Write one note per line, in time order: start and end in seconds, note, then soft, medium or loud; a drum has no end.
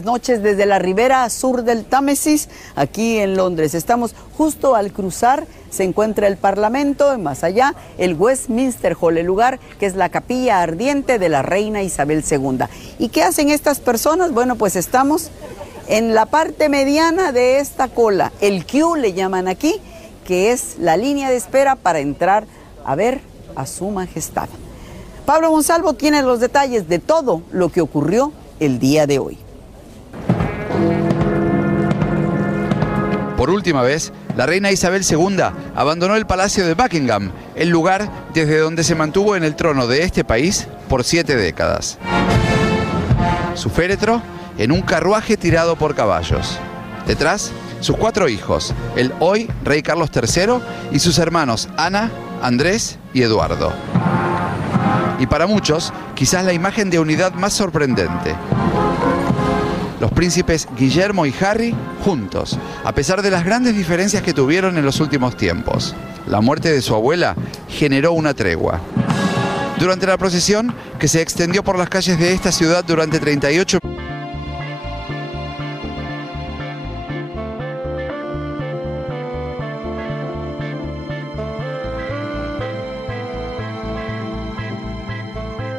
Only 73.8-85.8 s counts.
73.83 73.92 D2 medium
73.83 77.80 C3 medium
73.83 74.55 D3 medium
73.83 77.81 F3 medium
73.83 74.55 A3 medium
73.83 77.81 A3 medium
73.83 74.55 C4 medium
73.83 75.83 D4 medium
73.83 77.80 F4 medium
73.83 74.55 F4 medium
73.83 77.80 F5 medium
73.83 muted clean electric guitar stroke soft
73.97 74.04 D2 medium
73.97 74.08 C4 medium
73.97 74.09 F4 medium
73.97 74.09 A4 medium
73.97 74.10 D5 medium
74.09 74.25 D3 medium
74.09 74.23 C4 medium
74.09 74.23 F4 medium
74.09 74.23 A4 medium
74.09 74.22 D5 medium
74.23 muted clean electric guitar stroke soft
74.34 74.42 D2 medium
74.34 muted clean electric guitar stroke soft
74.47 74.54 D2 medium
74.47 muted clean electric guitar stroke soft
74.59 74.75 D3 medium
74.59 74.79 C4 medium
74.59 74.73 F4 medium
74.59 74.72 A4 medium
74.59 74.72 D5 medium
74.73 muted clean electric guitar stroke soft
74.84 75.00 A1 medium
74.84 muted clean electric guitar stroke soft
74.98 muted clean electric guitar stroke soft
75.09 75.62 D3 medium
75.09 75.25 D3 loud
75.09 75.62 A3 medium
75.09 75.27 C4 medium
75.09 75.63 C4 medium
75.09 75.24 F4 medium
75.09 75.63 F4 medium
75.09 75.23 A4 medium
75.09 75.22 D5 medium
75.23 muted clean electric guitar stroke soft
75.33 75.49 D2 medium
75.48 muted clean electric guitar stroke medium
75.59 75.75 D3 medium
75.59 75.76 C4 medium
75.59 75.73 F4 medium
75.59 75.73 A4 medium
75.59 75.72 D5 medium
75.73 muted clean electric guitar stroke soft
75.83 75.92 D2 loud
75.83 76.55 D3 medium
75.83 76.55 A3 medium
75.83 77.82 C4 medium
75.83 76.55 C4 medium
75.83 76.55 D4 medium
75.83 muted clean electric guitar stroke soft
75.97 76.04 D2 medium
75.97 76.08 C4 medium
75.97 76.08 F4 medium
75.97 76.09 A4 medium
75.97 76.09 D5 medium
76.09 76.25 D3 loud
76.09 76.23 C4 medium
76.09 76.22 F4 medium
76.09 76.21 A4 medium
76.09 76.21 D5 medium
76.22 muted clean electric guitar stroke medium
76.34 76.43 D2 medium
76.34 muted clean electric guitar stroke soft
76.48 76.55 D2 loud
76.48 muted clean electric guitar stroke soft
76.59 76.86 D3 medium
76.59 76.76 C4 medium
76.59 76.72 F4 medium
76.59 76.72 A4 medium
76.59 76.72 D5 loud
76.73 muted clean electric guitar stroke soft
76.84 77.00 A1 medium
76.84 muted clean electric guitar stroke soft
76.97 muted clean electric guitar stroke soft
77.08 77.62 D3 medium
77.08 77.25 D3 loud
77.08 77.62 A3 medium
77.08 77.26 C4 medium
77.08 77.62 C4 medium
77.08 77.16 E4 medium
77.08 77.22 F4 medium
77.08 77.21 A4 medium
77.08 77.20 D5 medium
77.15 77.66 F4 medium
77.22 muted clean electric guitar stroke soft
77.34 77.50 D2 medium
77.34 77.61 A3 medium
77.46 muted clean electric guitar stroke soft
77.59 77.75 D3 medium
77.59 77.76 C4 medium
77.59 78.13 C4 loud
77.59 77.73 F4 medium
77.59 77.72 A4 medium
77.59 77.71 D5 medium
77.73 muted clean electric guitar stroke medium
77.83 78.09 D2 medium
77.83 78.11 D3 medium
77.83 78.11 A3 medium
77.83 78.11 C4 medium
77.83 81.80 D4 medium
77.83 78.11 F4 medium
77.83 85.78 A4 medium
77.83 81.79 D5 medium
77.83 85.78 C6 medium
77.83 muted clean electric guitar stroke soft
77.96 78.07 C4 medium
77.96 78.07 F4 medium
77.96 78.08 A4 medium
77.96 78.09 D5 medium
78.08 78.25 D3 loud
78.08 78.23 C4 medium
78.08 78.63 D4 loud
78.08 78.21 F4 medium
78.08 78.21 A4 medium
78.08 78.20 D5 medium
78.22 78.57 D3 medium
78.22 78.57 A3 medium
78.22 78.57 C4 medium
78.22 78.58 F4 medium
78.22 muted clean electric guitar stroke soft
78.33 78.50 D2 medium
78.33 muted clean electric guitar stroke soft
78.47 muted clean electric guitar stroke soft
78.59 78.75 D3 medium
78.59 78.76 C4 medium
78.59 79.13 C4 medium
78.59 78.73 F4 medium
78.59 78.72 A4 medium
78.59 78.72 D5 medium
78.72 79.43 C3 medium
78.72 79.43 D3 medium
78.72 79.43 A3 medium
78.72 79.43 F4 medium
78.72 muted clean electric guitar stroke soft
78.84 79.00 D2 medium
78.84 muted clean electric guitar stroke soft
78.98 muted clean electric guitar stroke soft
79.08 79.24 D3 loud
79.08 79.60 B3 loud
79.08 79.27 C4 medium
79.08 79.22 F4 medium
79.08 79.22 A4 medium
79.08 79.21 D5 medium
79.22 muted clean electric guitar stroke soft
79.34 79.50 D2 medium
79.47 muted clean electric guitar stroke medium
79.59 79.75 D3 loud
79.59 81.06 A3 medium
79.59 79.76 C4 medium
79.59 79.72 F4 medium
79.59 79.72 A4 medium
79.59 79.71 D5 medium
79.72 muted clean electric guitar stroke soft
79.84 79.99 D2 loud
79.84 80.10 D3 medium
79.84 80.11 A3 medium
79.84 80.11 C4 medium
79.84 80.11 F4 medium
79.84 muted clean electric guitar stroke soft
79.97 80.07 C4 medium
79.97 80.08 F4 medium
79.97 80.08 A4 medium
79.97 80.09 D5 medium
80.08 80.25 D3 medium
80.08 80.23 C4 medium
80.08 80.22 F4 medium
80.08 80.22 A4 medium
80.08 80.21 D5 medium
80.21 80.56 D3 medium
80.21 80.57 A3 medium
80.21 80.57 C4 medium
80.21 80.28 E4 medium
80.21 muted clean electric guitar stroke soft
80.29 80.60 F4 medium
80.34 80.50 D2 medium
80.34 muted clean electric guitar stroke soft
80.47 muted clean electric guitar stroke soft
80.59 80.75 D3 medium
80.59 80.77 C4 loud
80.59 80.72 F4 loud
80.59 80.72 A4 medium
80.59 80.71 D5 medium
80.72 81.42 D3 medium
80.72 81.43 A3 medium
80.72 81.43 C4 medium
80.72 80.78 D#4 medium
80.72 muted clean electric guitar stroke soft
80.80 81.46 E4 loud
80.84 80.99 D2 loud
80.84 muted clean electric guitar stroke soft
80.97 muted clean electric guitar stroke soft
81.09 81.25 D3 medium
81.09 81.26 C4 medium
81.09 81.22 F4 medium
81.09 81.22 A4 medium
81.09 81.21 D5 medium
81.23 muted clean electric guitar stroke soft
81.34 81.50 D2 medium
81.34 muted clean electric guitar stroke soft
81.38 81.64 A3 medium
81.48 muted clean electric guitar stroke soft
81.58 81.74 D3 medium
81.58 81.72 C4 medium
81.58 82.13 C4 loud
81.58 81.73 F4 medium
81.58 81.72 A4 medium
81.58 81.71 D5 medium
81.72 81.83 C4 soft
81.72 81.84 F4 soft
81.72 81.85 A4 medium
81.72 81.85 D5 medium
81.83 82.00 A1 loud
81.83 82.10 C3 medium
81.83 82.10 G3 medium
81.83 82.10 A3 medium
81.83 85.78 E4 medium
81.83 82.11 E4 medium
81.83 85.78 G5 medium
81.83 muted clean electric guitar stroke soft
81.97 82.08 C4 medium
81.97 82.08 E4 medium
81.97 82.09 G4 medium
81.97 82.09 C5 medium
82.09 82.25 A2 medium
82.09 82.23 C4 soft
82.09 82.59 D4 loud
82.09 82.23 E4 medium
82.09 82.23 G4 medium
82.09 82.22 C5 medium
82.21 82.56 C3 medium
82.21 82.56 G3 medium
82.21 82.57 A3 medium
82.21 82.57 E4 medium
82.21 muted clean electric guitar stroke soft
82.34 82.49 A1 loud
82.34 muted clean electric guitar stroke soft
82.47 muted clean electric guitar stroke soft
82.59 82.83 A2 loud
82.59 82.76 C4 medium
82.59 83.11 C4 loud
82.59 82.73 E4 medium
82.59 82.72 G4 loud
82.59 82.72 C5 loud
82.71 83.42 C3 medium
82.71 83.42 G3 medium
82.71 83.42 A3 medium
82.71 83.42 E4 medium
82.71 muted clean electric guitar stroke soft
82.83 82.99 A1 medium
82.83 muted clean electric guitar stroke soft
82.97 muted clean electric guitar stroke medium
83.08 83.24 A2 loud
83.08 83.61 B3 medium
83.08 83.25 C4 medium
83.08 83.21 E4 medium
83.08 83.21 G4 medium
83.08 83.20 C5 medium
83.22 muted clean electric guitar stroke soft
83.34 83.49 A1 medium
83.46 muted clean electric guitar stroke soft
83.57 83.74 A2 medium
83.57 85.09 A3 medium
83.57 83.75 C4 medium
83.57 83.71 E4 medium
83.57 83.70 G4 medium
83.57 83.69 C5 medium
83.71 muted clean electric guitar stroke soft
83.82 83.99 A1 loud
83.82 84.09 C3 medium
83.82 84.10 G3 medium
83.82 84.10 A3 medium
83.82 84.10 E4 medium
83.82 muted clean electric guitar stroke soft
83.96 84.06 C4 medium
83.96 84.07 E4 medium
83.96 84.07 G4 medium
83.96 84.08 C5 medium
84.07 84.24 A2 medium
84.07 84.22 C4 medium
84.07 84.21 E4 medium
84.07 84.21 G4 medium
84.07 84.20 C5 medium
84.20 84.55 C3 medium
84.20 84.56 G3 medium
84.20 84.56 A3 medium
84.20 84.56 E4 medium
84.20 muted clean electric guitar stroke medium
84.32 84.49 A1 medium
84.32 muted clean electric guitar stroke soft
84.45 muted clean electric guitar stroke soft
84.56 84.74 A2 loud
84.56 84.75 C4 medium
84.56 84.70 E4 medium
84.56 84.70 G4 medium
84.56 84.69 C5 loud
84.70 85.41 C3 medium
84.70 85.42 G3 medium
84.70 85.42 A3 medium
84.70 85.42 E4 medium
84.70 muted clean electric guitar stroke soft
84.82 84.99 A1 medium
84.82 muted clean electric guitar stroke soft
84.95 muted clean electric guitar stroke soft
85.07 85.24 A2 medium
85.07 85.25 C4 medium
85.07 85.21 E4 medium
85.07 85.20 G4 medium
85.07 85.20 C5 medium
85.21 muted clean electric guitar stroke soft
85.34 85.49 A1 medium
85.34 85.61 A3 medium
85.46 muted clean electric guitar stroke soft
85.57 85.74 A2 medium
85.57 85.75 C4 medium
85.57 85.78 C4 loud
85.57 85.72 E4 medium
85.57 85.71 G4 medium
85.57 85.71 C5 medium
85.72 muted clean electric guitar stroke soft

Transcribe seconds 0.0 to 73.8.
noches desde la ribera sur del Támesis, aquí en Londres. Estamos justo al cruzar, se encuentra el Parlamento, y más allá, el Westminster Hall, el lugar que es la capilla ardiente de la reina Isabel II. ¿Y qué hacen estas personas? Bueno, pues estamos en la parte mediana de esta cola, el Q le llaman aquí, que es la línea de espera para entrar a ver a su majestad. Pablo Monsalvo tiene los detalles de todo lo que ocurrió el día de hoy. Por última vez, la reina Isabel II abandonó el Palacio de Buckingham, el lugar desde donde se mantuvo en el trono de este país por siete décadas. Su féretro en un carruaje tirado por caballos. Detrás, sus cuatro hijos, el hoy rey Carlos III y sus hermanos Ana, Andrés y Eduardo. Y para muchos, quizás la imagen de unidad más sorprendente. Los príncipes Guillermo y Harry juntos, a pesar de las grandes diferencias que tuvieron en los últimos tiempos. La muerte de su abuela generó una tregua. Durante la procesión, que se extendió por las calles de esta ciudad durante 38